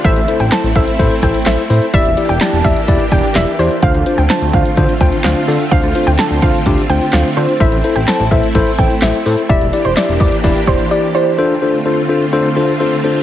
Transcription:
<<
  \new Staff \with { instrumentName = "Synth pluck" } { \time 4/4 \key d \minor \tempo 4 = 127 e''8 r16 g''16 a''8 e''16 r8. g''16 r16 e''8. r16 | e''8 r16 g''16 a''8 e''16 r8. g''16 r16 e''16 r16 c''16 r16 | f''8 r16 g''16 a''8 f''16 r8. g''16 r16 f''8. r16 | f''8 r16 g''16 a''8 f''16 r8. g''16 r16 f''16 r16 c''16 r16 |
e''8 r16 g''16 a''8 e''16 r8. g''16 r16 e''8. r16 | e''8 r16 c''16 d''8 d''16 r8. c''16 r16 d''16 r16 c''16 r16 | r1 | }
  \new Staff \with { instrumentName = "Tine electric piano" } { \time 4/4 \key d \minor <e' a' c''>8 <e' a' c''>8 <e' a' c''>8 <e' a' c''>8 <e' a' c''>8 <e' a' c''>8 <e' a' c''>8 <e' a' c''>8 | <e' g' d''>8 <e' g' d''>8 <e' g' d''>8 <e' g' d''>8 <e' g' d''>8 <e' g' d''>8 <e' g' d''>8 <e' g' d''>8 | <d' f' c''>8 <d' f' c''>8 <d' f' c''>8 <d' f' c''>8 <d' f' c''>8 <d' f' c''>8 <d' f' c''>8 <d' f' a'>8 | <d' f' c''>8 <d' f' c''>8 <d' f' a'>8 <d' f' c''>8 <d' f' g'>8 <d' f' c''>8 <d' f' c''>8 <d' f' c''>8 |
<e' a' c''>8 <e' a' c''>8 <e' a' c''>8 <e' a' c''>8 <e' a' c''>8 <e' a' c''>8 <e' a' c''>8 <e' a' c''>8 | <e' g' d''>8 <e' g' d''>8 <e' g' e''>8 <e' g' d''>8 <e' g' d''>8 <e' g' d''>8 <e' g' d''>8 <e' g' d''>8 | <d' f' a' c''>8 <d' f' a' c''>8 <d' f' a' c''>8 <d' f' a' c''>8 <d' f' a' c''>8 <d' f' a' c''>8 <d' f' a' c''>8 <d' f' a' c''>8 | }
  \new Staff \with { instrumentName = "String machine" } { \time 4/4 \key d \minor << { <a e'>1 | <e bes g'>1 | <d a f'>1~ | <d a f'>1 |
<a e'>1 | <e bes g'>1 | <d a f'>1 | } \\ { c'1 | d'1 | c'1~ | c'1~ |
c'1 | d'1 | c'1 | } >> }
  \new Staff \with { instrumentName = "Analog synth bass" } { \clef bass \time 4/4 \key d \minor a,,16 a,,16 r16 a,,16 r16 a,,16 a,,16 r16 a,,16 r16 a,,16 r16 a,,16 r16 a,16 r16 | e,,16 e,,16 r16 e,,16 r16 e,,16 e,,16 r16 e,,16 r16 e,,16 r16 e,,16 r16 e,16 r16 | d,16 d,16 r16 d,16 r16 d,16 d,16 r16 d,16 r16 d,16 r16 d,16 r16 d16 r16 | d,16 d,16 r16 d,16 r16 d,16 d,16 r16 d,16 r16 d,16 r16 d,16 r16 d16 r16 |
a,,16 a,,16 r16 a,,16 r16 a,,16 a,,16 r16 a,,16 r16 a,,16 r16 a,,16 r16 a,16 r16 | e,,16 e,,16 r16 e,,16 r16 e,,16 e,,16 r16 e,,16 r16 e,,16 r4 r16 | r1 | }
  \new DrumStaff \with { instrumentName = "Drums" } \drummode { \time 4/4 <hh bd>16 hh16 hh16 hh16 <hc hh sn>16 hh16 <hh bd>16 hh16 <hh bd>16 hh16 <hh bd>16 hh16 <hc hh sn>16 hh16 hho16 hh16 | <hh bd>16 hh16 hh16 hh16 <hc hh sn>16 hh16 <hh bd>16 hh16 <hh bd>16 hh16 <hh bd>16 hh16 <hc hh sn>16 hh16 hho16 hh16 | <hh bd>16 hh16 hh16 hh16 <hc hh sn>16 hh16 <hh bd>16 hh16 <hh bd>16 hh16 <hh bd>16 hh16 <hc hh sn>16 hh16 hho16 hh16 | <hh bd>16 hh16 hh16 hh16 <hc hh sn>16 hh16 <hh bd>16 hh16 <hh bd>16 hh16 hh16 hh16 <hc hh sn>16 hh16 hho16 hh16 |
<hh bd>16 hh16 hh16 hh16 <hc hh sn>16 hh16 <hh bd>16 hh16 <hh bd>16 hh16 <hh bd>16 hh16 <hc hh sn>16 hh16 hho16 hh16 | <hh bd>16 hh16 hh16 hh16 <hc hh sn>16 hh16 <hh bd>16 hh16 <hh bd>16 hh16 <hh bd>16 hh16 r4 | r4 r4 r4 r4 | }
>>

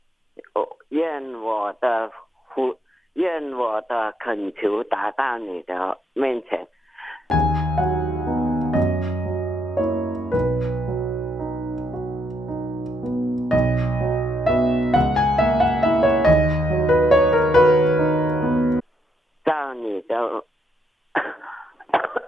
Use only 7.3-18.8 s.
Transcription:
<<
  \new Staff \with { instrumentName = "Grand piano" } { \time 12/8 \key b \major \tempo 4. = 42 gis''8 fis''4 dis''4 cis''8 b'2~ b'8 r8 | dis''4 e''8 fis''16 gis''16 e''16 fis''16 e''16 cis''16 dis''8. b'16 cis''16 ais'16 b'4. | }
  \new Staff \with { instrumentName = "Grand piano" } { \time 12/8 \key b \major dis,8 fis8 <b dis'>8 fis,8 fis8 <ais e'>8 b,,8 fis8 dis'8 fis'8 dis'8 b8 | b,,8 fis8 <b fis'>8 cis,8 ais8 <ais e'>8 dis,8 fis8 dis'8 fis'8 dis'8 b8 | }
>>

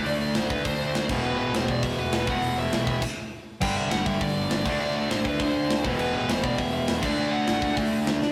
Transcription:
<<
  \new Staff \with { instrumentName = "Lead electric guitar" } { \time 4/4 \key e \minor \tempo 4 = 202 d''8 d''8 c''8 b'8 c''4. r8 | b'8 b'8 c''8 d''8 e''8 b'4 fis''8~ | fis''8 e''4. r2 | g''8 e''8 fis''8 e''8 d''2 |
d''8 d''8 c''8 b'8 c''4. r8 | b'8 b'8 c''8 d''8 e''8 e''4 d''8~ | d''8 fis''4. r2 | }
  \new Staff \with { instrumentName = "Distorted electric guitar" } { \clef bass \time 4/4 \key e \minor <d a d'>2.~ <d a d'>8 <e, b, e>8~ | <e, b, e>2.~ <e, b, e>8 <e, b, e>8~ | <e, b, e>2 r2 | <g, d g>2.~ <g, d g>8 <d a d'>8~ |
<d a d'>2.~ <d a d'>8 <e, b, e>8~ | <e, b, e>2.~ <e, b, e>8 <d a d'>8~ | <d a d'>2.~ <d a d'>8 r8 | }
  \new Staff \with { instrumentName = "Picked electric bass" } { \clef bass \time 4/4 \key e \minor d,4 a,,8 d,8 d,4 d,8 e,,8 | e,,8 a,,8 e,,8 e,,8 e,,8 e,,8 e,,8 e,,8 | e,,4 b,,8 e,,8 r2 | g,,8 c,8 g,,8 g,,8 g,,8 g,,8 g,,8 d,8 |
d,4 a,,8 d,8 d,4 d,8 e,,8 | e,,8 a,,8 e,,8 e,,8 e,,8 e,,8 e,8 d,8 | d,4 a,,8 d,8 d,4 d,8 d,8 | }
  \new DrumStaff \with { instrumentName = "Drums" } \drummode { \time 4/4 hho4 <hho sn>8 bd8 <hho bd>4 <hho sn>8 <cymc bd>8 | r4 <hho sn>8 bd8 <hho bd>4 <hho sn>8 bd8 | hho4 <hho sn>8 bd8 <cymc bd>4 r4 | <cymc bd>4 <hho sn>8 bd8 <hho bd>4 <hho sn>8 <cymc bd>8 |
r4 <hho sn>8 bd8 <hho bd>4 <hho sn>8 bd8 | cymc4 <hho sn>8 bd8 <hho bd>4 <hho sn>8 <cymc bd>8 | r4 <hho sn>8 bd8 <hho bd>4 <hho sn>8 sn8 | }
>>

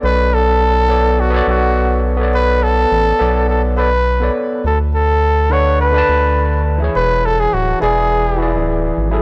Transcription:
<<
  \new Staff \with { instrumentName = "Flugelhorn" } { \time 4/4 \key b \dorian \tempo 4 = 104 b'8 a'4. fis'8 fis'4 r8 | b'8 a'4. a'8 b'4 r8 | a'8 a'4 cis''8 b'4. r8 | b'8 a'16 gis'16 fis'8 gis'4. r4 | }
  \new Staff \with { instrumentName = "Tine electric piano" } { \time 4/4 \key b \dorian <b a' cis'' d''>4. <b a' cis'' d''>8. <b a' cis'' d''>4. <b a' cis'' d''>16~ | <b a' cis'' d''>4. <b a' cis'' d''>4 <b a' cis'' d''>16 r8 <b a' cis'' d''>8. | r4. <d d' b' fis''>8. <d d' b' a''>4. <e e' gis' cis''>16~ | <e e' gis' cis''>4. <e e' gis' d''>4 <e e' gis' d''>4~ <e e' gis' d''>16 <fis e' gis' a'>16 | }
  \new Staff \with { instrumentName = "Analog synth bass" } { \clef bass \time 4/4 \key b \dorian b,,2~ b,,8 b,,4.~ | b,,4 a,,16 r16 b,,2 r8 | d,2~ d,8 d,4. | e,,4 d,,16 r16 e,,4~ e,,16 d,,8. gis,,16 r16 | }
>>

